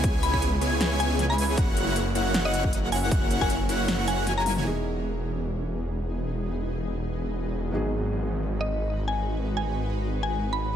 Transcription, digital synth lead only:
X:1
M:4/4
L:1/16
Q:"Swing 16ths" 1/4=156
K:Elyd
V:1 name="Digital synth lead"
g3 g z2 g3 g3 g4 | f3 f z2 f3 f3 f4 | f3 f z2 f3 f3 g4 | z16 |
z16 | z16 | z16 |]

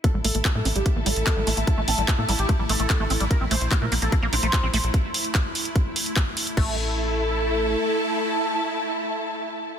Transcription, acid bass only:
X:1
M:4/4
L:1/16
Q:1/4=147
K:Bblyd
V:1 name="Acid bass"
A, G, A, A, A, A, C G, z B, G, z A, G, A, A, | A, A, C G, z B, G, z A, G, A, A, A, A, C G, | z C A, z B, A, B, B, B, B, D A, z C A, z | z16 |
A,2 z12 z2 | z16 |]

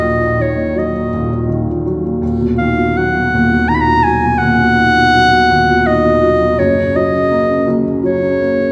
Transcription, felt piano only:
X:1
M:3/4
L:1/16
Q:1/4=82
K:Blyd
V:1 name="Felt piano" clef=bass
[D,,,A,,,D,,A,,D,F,] A,, D, A,, F, A,, [D,,,D,,] A,, D, A,, F, A,, | [D,,,D,,] B,, D, B,, F, B,, [D,,,D,,] B,, D, B,, F, B,, | [D,,,D,,] B,, D, B,, F, B,, [D,,,D,,] B,, D, B,, F, B,, | [F,,,F,,] C, F, C, A, C, [F,,,F,,] C, F, C, A, C, |]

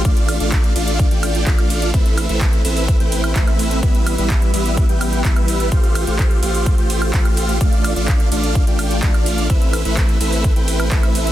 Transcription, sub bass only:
X:1
M:4/4
L:1/16
Q:1/4=127
K:Am
V:1 name="Sub bass" clef=bass
A,,,3 A,,,3 A,,,3 A,,,3 A,,,4 | A,,,3 A,,,3 A,,,3 A,,,3 A,,,4 | A,,,3 A,,,3 A,,,3 A,,,3 A,,,4 | A,,,3 A,,,3 A,,,3 A,,,3 A,,,4 |
A,,,3 A,,,3 A,,,3 A,,,3 A,,,4 | A,,,3 A,,,3 A,,,3 A,,,3 A,,,4 |]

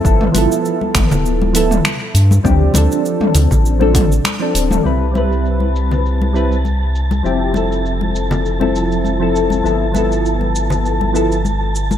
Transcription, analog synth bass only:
X:1
M:4/4
L:1/16
Q:"Swing 16ths" 1/4=100
K:C
V:1 name="Analog synth bass" clef=bass
G,,,2 G,,, z3 G,,, D,,,4- D,,, z2 G,,2 | D,,2 D,, z3 D,, A,,,4- A,,, z2 D,,,2 | C,,16 | F,,,16 |
G,,,16 |]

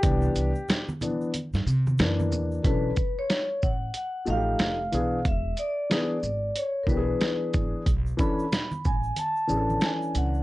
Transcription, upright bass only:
X:1
M:4/4
L:1/16
Q:"Swing 16ths" 1/4=92
K:Bdor
V:1 name="Upright bass" clef=bass
=C,,2 C,, z6 =G,, =C,2 F,,2 E,,2 | B,,,2 z4 A,,,2 z2 A,,,2 =F,,,2 B,,,2 | E,,,2 z4 G,,,2 z2 B,,,2 z2 G,,, z | B,,,2 z4 A,,,2 z2 A,,,2 z2 C,,2 |]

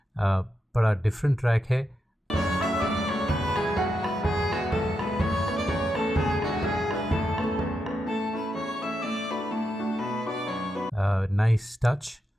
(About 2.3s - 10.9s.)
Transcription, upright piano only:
X:1
M:2/4
L:1/8
Q:"Swing" 1/4=126
K:A
V:1 name="Upright piano"
[F,,,F,,] [A,CF] C,, [A,CF] | [E,,,E,,] [F,G,E] B,,, [F,G,E] | [E,,,E,,] [G,B,E] B,,, [G,B,E] | [A,,,A,,] [A,B,C] E,, [A,B,C] |
[E,,,E,,] [G,DE] B,,, [G,DE] | [A,,,A,,] [A,B,C] E,, [A,B,C] | A,, [A,CE] E,, [A,CE] | A,, [A,DF] A,, [A,DF] |
B,, [B,DF] F,, [B,DF] |]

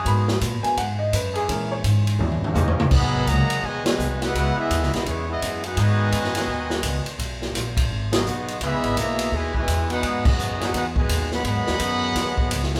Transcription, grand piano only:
X:1
M:4/4
L:1/8
Q:"Swing" 1/4=169
K:G#m
V:1 name="Grand piano"
b3 g f d B G | A c z6 | z8 | z8 |
z8 | z8 | z8 | z8 |
z8 |]
V:2 name="Grand piano"
[F,A,B,]3 [F,A,B,] z4 | [E,G,C]4 [E,=G,C]4 | z8 | z8 |
z8 | z8 | z8 | z8 |
z8 |]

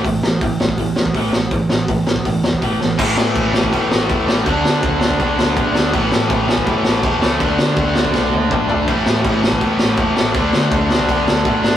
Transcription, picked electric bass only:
X:1
M:4/4
L:1/8
Q:1/4=163
K:Dlyd
V:1 name="Picked electric bass" clef=bass
A,,, A,,, A,,, A,,, A,,, F,,, A,,, A,,, | A,,, A,,, A,,, A,,, A,,, E,,, A,,, A,,, | A,,, A,, A,,,2 z A,,, E,,, A,,, | D,, D, D,,2 B,,, D,, A,,, D,, |
A,,, A,, A,,,2 F,,, A,,, E,,, C,, | D,, D, D,,2 B,,, D,, A,,, B,,, | A,,, A,, A,,,2 z A,,, E,,, A,,, | D,, D, D,,2 B,,, D,, A,,, G,,, |]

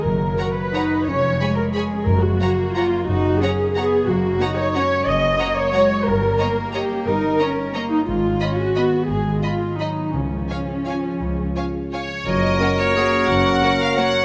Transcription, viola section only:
X:1
M:3/4
L:1/8
Q:1/4=176
K:Gb
V:1 name="Viola section"
B3 c3 | d3 B A2 | B G3 F2 | G2 A2 A2 |
[K:F#] F3 c c2 | d3 c3 | A4 =G2 | A4 z D |
E3 F3 | G2 E2 D2 | C6- | C4- C z |
z2 [A,C]2 [A,C]2 | z2 [A,C]2 [A,C]2 |]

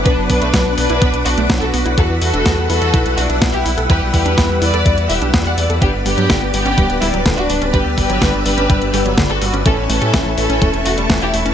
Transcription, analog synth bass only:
X:1
M:4/4
L:1/16
Q:1/4=125
K:Edor
V:1 name="Analog synth bass" clef=bass
B,,, F,,, B,,, B,,, B,,, B,,, B,,, B,,, B,,, B,,, B,,, B,,, B,,, B,,, B,,, B,,, | E,, E,, E,, E,,, E,, E,, E,, E,, B,,, B,,, B,,, B,,, B,,, B,,, B,,, B,,, | E,, B,,, E,, E,, E,, E,, E,, E,, E,, E,, E,,, B,,, E,, E,, E,, E,, | G,,, G,,, G,,, G,, G,,, G,,, G,,, G,,, D,,, D,,, D,,, D,,, D,,, D,,, D,,, D,,, |
G,,, D,, G,,, G,,, G,,, G,,, G,,, G,,, G,,, G,,, G,,, G,,, G,,, G,,, G,,, G,,, | A,,, A,,, A,,, A,, A,,, A,,, A,,, A,,, E,,, E,,, E,,, E,,, E,,, E,,, E,,, E,,, |]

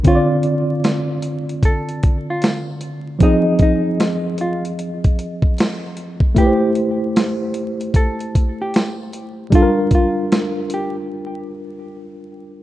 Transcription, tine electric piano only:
X:1
M:4/4
L:1/8
Q:"Swing 16ths" 1/4=76
K:Dm
V:1 name="Tine electric piano"
[D,CF^cd]8 | [F,C_A_e]8 | [A,EG=Bc]8 | [G,DFAB]8 |]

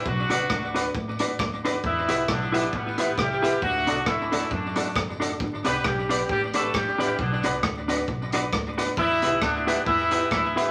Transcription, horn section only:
X:1
M:4/4
L:1/16
Q:"Swing" 1/4=134
K:Bphr
V:1 name="Horn section"
[F,DF]8 z8 | [E,B,E]4 [D,B,D]4 [G,B,]4 [G,EG]4 | [F,DF]4 [E,A,E]4 [D,A,D]4 z4 | z2 [B,GB]2 [G,DG]4 [G,DG]2 [A,FA]2 [G,DG]2 [G,EG]2 |
[D,B,D]4 z12 | [E,B,E]4 [D,B,D]4 [E,B,E]4 [E,B,E]3 [E,CE] |]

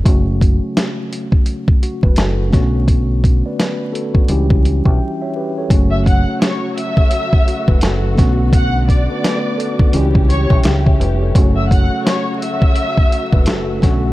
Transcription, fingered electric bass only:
X:1
M:4/4
L:1/16
Q:"Swing 16ths" 1/4=85
K:F#phr
V:1 name="Fingered electric bass" clef=bass
F,,,3 z8 E,,, F,,,2 B,,,2- | B,,,3 z4 z C,,3 B,,, z4 | F,,,3 z8 E,,, F,,,2 B,,,2- | B,,,3 z4 z C,,3 B,,, C,,2 ^E,,,2 |
F,,,3 z8 E,,, F,,,2 B,,,2 |]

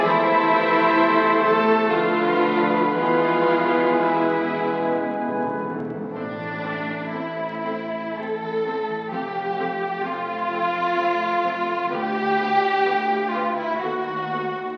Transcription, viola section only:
X:1
M:3/4
L:1/8
Q:1/4=62
K:Am
V:1 name="Viola section"
E3 A F2 | F2 E2 z2 | [CA] [CA] [CA] [CA] [CA] [CA] | [CA] [CA] [CA] [CA] [CA] [CA] |
[B,B] [B,B] [B,B] [B,B] [B,A] [B,A] |]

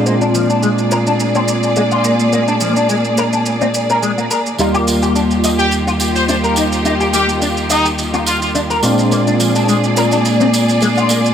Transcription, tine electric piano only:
X:1
M:4/4
L:1/8
Q:"Swing 16ths" 1/4=106
K:Bbmix
V:1 name="Tine electric piano"
[B,,A,CDF]8- | [B,,A,CDF]6- [B,,A,CDF] z | [E,,G,B,F]8- | [E,,G,B,F]6- [E,,G,B,F] [B,,A,CDF]- |
[B,,A,CDF]8 |]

